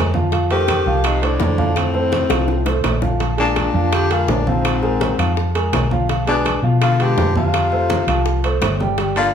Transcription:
Already playing: F2
0.14 F3 F4 F5, high bongo, high conga
0.32 F3 F4 F5, high bongo, high conga, high timbale
0.51 D#3 A3 G4 A4 C5, high conga, high timbale
0.68 high bongo, high conga, high timbale, low timbale, claves
0.86 C2 F3 F4 F5
1.04 C3 D#4, high bongo, high conga, high timbale, claves
1.22 A2 A3 D4 A4 C5, high conga, high timbale
1.40 F2, high bongo, low bongo, high conga, low timbale
1.58 F3 F4 F5, high conga
1.76 A2 C4, high bongo, high conga, high timbale, claves
1.94 A3 A4 C5, high bongo, high conga
2.12 high bongo, high conga, high timbale, low timbale
2.30 C2 F3 F4 F5, high bongo, high conga, high timbale, claves
2.48 low bongo, high conga
2.66 A3 A4 C5, low bongo, high conga, high timbale
2.84 A#1, low bongo, high conga, high timbale, low timbale, claves
3.02 F3 F4 F5, low bongo, high conga
3.20 F3 F4 F5, high bongo, high conga, high timbale
3.37 A#2 G#3 D4 G#4 A#4, high conga, high timbale
3.56 high bongo, high conga, high timbale, low timbale, claves
3.74 F2 F3 F4 F5
3.92 D3 G4, high bongo, high conga, high timbale, claves
4.10 D3 G#3 F4 G#4 A#4, high conga, high timbale
4.28 A#1 A#2 D4, high bongo, low bongo, high conga, low timbale
4.47 G#2 F3 C4 F4 F5, high conga
4.65 high bongo, high conga, high timbale, claves
4.83 G#3 G#4 A#4, high bongo, high conga
5.01 high bongo, high conga, high timbale, low timbale
5.18 F2 F3 F4 F5, high conga, high timbale, claves
5.37 high bongo, high conga
5.55 G#3 G#4 A#4, high bongo, high conga, high timbale
5.73 B1, high bongo, low bongo, high conga, high timbale, low timbale, claves
5.91 F3 F4 F5, high bongo, high conga
6.09 F3 F4 F5, high bongo, high conga, high timbale
6.27 B2 G#3 D4 G#4 B4, high conga, high timbale
6.45 high bongo, high conga, high timbale, low timbale, claves
6.63 B2 F3 F4 F5
6.82 D3 F4, high bongo, high conga, high timbale, claves
6.99 D3 G#3 F4 G4 B4, high conga, high timbale
7.17 F2, high bongo, low bongo, high conga, low timbale
7.35 C3 F3 F4 F5, high conga
7.54 high bongo, high conga, high timbale, claves
7.72 A3 A4 C5, high bongo, high conga
7.90 high bongo, high conga, high timbale, low timbale
8.07 C2 F3 F4 F5, high conga, high timbale, claves
8.26 high bongo, high conga
8.44 A3 A4 C5, high bongo, high conga, high timbale
8.61 G1, high bongo, low bongo, high conga, high timbale, low timbale, claves
8.80 G3 G4 G5, high bongo, high conga
8.98 G3 G4 G5, high bongo, high conga, high timbale
9.16 D3 A#3 F4 A#4 D5, high conga, high timbale

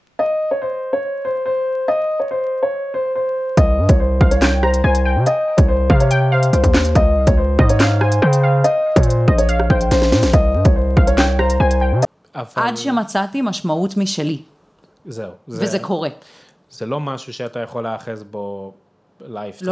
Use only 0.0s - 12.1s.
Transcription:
0.19 D#5
0.51 C#5
0.62 C5
0.93 C#5
1.25 C5
1.46 C5
1.88 D#5
2.20 C#5
2.31 C5
2.63 C#5
2.94 C5
3.15 C5
3.57 C2 D#5, kick, closed hi-hat
3.79 G2
3.89 C2 C#5, kick, closed hi-hat
4.00 C5
4.21 C2 F5, kick
4.31 C#5, closed hi-hat
4.42 G5, snare, clap, closed hi-hat
4.63 C5 A#5, cross-stick
4.74 closed hi-hat
4.84 C2 C5 G#5
4.95 closed hi-hat
5.05 G5
5.16 C3
5.26 D#5, closed hi-hat
5.57 C2 C#5, kick, closed hi-hat
5.68 C5
5.90 C3 F5, kick
6.00 C#5, closed hi-hat
6.11 G5, closed hi-hat
6.32 C5 F5
6.43 closed hi-hat
6.53 C2 C5, closed hi-hat
6.64 D#2, kick, closed hi-hat
6.74 snare, clap, closed hi-hat
6.85 closed hi-hat
6.95 C#2 D#5, kick, closed hi-hat
7.17 C2
7.27 C#2 C#5, kick, closed hi-hat
7.37 C5
7.59 G#2 D#5, kick
7.69 C#5, closed hi-hat
7.80 F5, snare, clap, closed hi-hat
8.01 C5 G#5, cross-stick
8.12 closed hi-hat
8.22 C#3 C5 G5
8.33 closed hi-hat
8.43 F5
8.64 D#5, closed hi-hat
8.96 A#2 C#5, kick, closed hi-hat
9.03 C5, closed hi-hat
9.10 closed hi-hat
9.28 A#1 D#5, kick
9.38 C#5, closed hi-hat
9.49 F5, closed hi-hat
9.60 cross-stick
9.70 A#1 C5 G5, kick
9.81 closed hi-hat
9.91 A#1 C5, snare, closed hi-hat
10.02 snare
10.12 A#2, snare, closed hi-hat
10.23 A#1, snare, closed hi-hat
10.33 C2 D#5, kick, closed hi-hat
10.55 G2
10.65 C2 C#5, kick, closed hi-hat
10.76 C5
10.97 C2 F5, kick
11.07 C#5, closed hi-hat
11.18 G5, snare, clap, closed hi-hat
11.39 C5 A#5, cross-stick
11.50 closed hi-hat
11.60 C2 C5 G#5
11.71 closed hi-hat
11.81 G5
11.92 C3

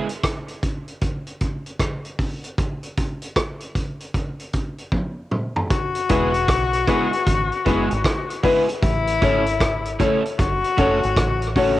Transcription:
0.09 closed hi-hat
0.24 kick, cross-stick, closed hi-hat
0.48 closed hi-hat
0.63 kick, closed hi-hat
0.88 closed hi-hat
1.01 kick, closed hi-hat
1.27 closed hi-hat
1.41 kick, closed hi-hat
1.66 closed hi-hat
1.80 kick, cross-stick, closed hi-hat
2.05 closed hi-hat
2.19 kick, open hi-hat
2.44 closed hi-hat
2.58 kick, closed hi-hat
2.83 closed hi-hat
2.97 kick, closed hi-hat
3.22 closed hi-hat
3.36 kick, cross-stick, closed hi-hat
3.60 closed hi-hat
3.75 kick, closed hi-hat
4.00 closed hi-hat
4.14 kick, closed hi-hat
4.40 closed hi-hat
4.53 kick, closed hi-hat
4.78 closed hi-hat
4.92 kick, high tom
5.31 mid tom
5.56 floor tom
5.70 F#4, kick, closed hi-hat
5.95 closed hi-hat
6.09 E1 G#3 B3 E4 G#4 B4, kick, closed hi-hat
6.34 closed hi-hat
6.48 B1, kick, cross-stick, closed hi-hat
6.73 closed hi-hat
6.87 G#3 B3 E4 G#4 B4, kick, cross-stick, closed hi-hat
7.13 G#4 B4, closed hi-hat
7.26 G#1, kick, closed hi-hat
7.52 closed hi-hat
7.65 F#1 G#3 B3 E4 G#4 B4, kick, closed hi-hat
7.90 G#1, muted clean electric guitar stroke, closed hi-hat
8.04 kick, cross-stick, closed hi-hat
8.30 closed hi-hat
8.43 G#3 B3 E4 G#4 B4, kick, open hi-hat
8.69 muted clean electric guitar stroke, closed hi-hat
8.82 A1 E4, kick, closed hi-hat
9.07 closed hi-hat
9.22 G#1 A3 C#4 E4 A4 C#5, kick, closed hi-hat
9.46 closed hi-hat
9.61 kick, cross-stick, closed hi-hat
9.86 closed hi-hat
9.99 A3 C#4 E4 A4 C#5, kick, closed hi-hat
10.25 A4 C#5, closed hi-hat
10.39 F#1 F#4, kick, closed hi-hat
10.64 closed hi-hat
10.77 F#1 A3 C#4 F#4 A4 C#5, kick, closed hi-hat
11.03 G#1, closed hi-hat
11.17 A1, kick, cross-stick, closed hi-hat
11.42 closed hi-hat
11.56 A3 C#4 F#4 A4 C#5, kick, open hi-hat

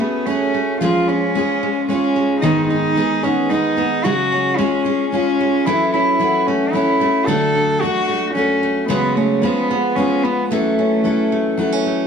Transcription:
Already playing: A3 C#4 F#4 G#4
0.00 A3 B3
0.26 A3 C#4 F#4
0.30 G#4
0.54 A3
0.81 F3 G#3 C#4 F4 G#4
1.08 C#4
1.35 G#3 C#4 F4 G#4
1.63 G#3
1.88 G#3 C#4 F4
1.93 G#4
2.16 G#3
2.40 G#2 D#3 G#3 B3 D#4
2.45 G#4
2.68 D#4
2.96 G#3 B3 D#4 G#4
3.23 G#3 B3 C#4 D#4 G#4
3.49 G#3 B3 D#4
3.54 G#4
3.77 G#3 B3 D#4 G#4
4.04 C#3 F#3 G#3 C#4 F#4 G#4
4.32 C#4
4.57 G#3 C#4 F4 G#4
4.85 G#3 C#4 F4 G#4
5.11 G#3 C#4 F4
5.15 G#4
5.41 G#3
5.66 E3 F#3 C#4 E4 A4
5.92 C#4 E4
6.19 F#3 C#4 E4 F#4 A4
6.46 A3 C#4
6.73 F#3 C#4 E4 A4
7.00 A3 C#4 E4 A4
7.26 D3 F#3 A3 D4 F#4 A4
7.55 D4
7.81 F#3 D4 F#4
7.86 A4
8.09 A3
8.34 F#3 C#4 F#4
8.38 A4
8.63 A3
8.88 C#3 F#3 G#3 B3 F#4 G#4
9.15 A3 C#4
9.42 F3 G#3 B3 F4 G#4
9.71 B3
9.96 G#3 B3 C#4 F4 G#4
10.23 B3
10.50 E3 F#3 A3 C#4 E4 A4
10.79 C#4
11.04 F#3 C#4 E4 A4
11.32 A3
11.58 F#3 B3 C#4 E4 A4
11.72 C#4
11.86 A3

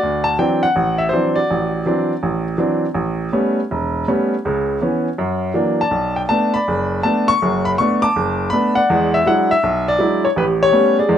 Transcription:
Already playing: F#4 D5
0.03 D2
0.24 A5
0.39 E3 F#3 C4 D4 G5
0.63 F#5
0.76 A1
0.98 E5
1.09 E3 F#3 C5
1.13 C4 D4
1.35 F#4 D5
1.50 A1
1.86 E3 F#3 C4 D4
2.23 A1
2.58 E3 F#3 C4 D4
2.94 A1
3.32 G3 A3 B3 C#4
3.71 E1
4.08 G3 A3 B3 C#4
4.45 C#2 C#3
4.81 E3 B3 C#4
5.18 F#2
5.54 E3 F#3 A#3 D4
5.81 D5 A5
5.91 B1
6.16 G5
6.29 A3 B3 D4 A5
6.54 D5 B5
6.68 F#1
7.03 A3 B3 D4 A5
7.28 C#6
7.42 F#1 F#2
7.65 B5
7.78 A3 B3 D4 C#6
8.02 A5 D6
8.16 F#1
8.50 A3 B3 D4 B5
8.75 D5 F#5
8.90 E2 G#3
9.14 E5
9.26 F#3 G#3 D4 E4 F#5
9.51 E5
9.63 B1
9.88 D5
9.99 F#3 G#3 D4 E4
10.25 C#5
10.36 A1 G4 B4
10.63 C#5
10.72 G3 A3 B3 C#4
10.99 G#4 D5
11.09 E2 G#3

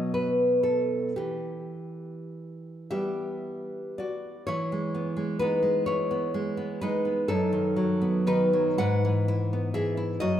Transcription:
Already playing: B2 F#3 B3 D#5
0.14 B4
0.63 A4
1.16 E3 G4
2.91 G3 B3 G4 E5
3.98 F#4 D5
4.47 E3 E4 C#5
4.72 G#3
4.95 B3
5.16 G#3
5.39 B3 D#4 B4
5.62 G#3
5.86 E4 C#5
6.11 B3
6.34 G#3
6.57 B3
6.81 G#3 D#4 B4
7.05 B3
7.28 F#2 D#4 A4
7.52 D#3
7.76 F#3
8.02 B3
8.27 D#3 D#4 B4
8.53 F#3
8.78 G#2 B4 F#5
9.05 E3
9.28 E4
9.53 B3
9.74 E3 G#4 E5
9.97 E4
10.20 F#2 F#4 D#5

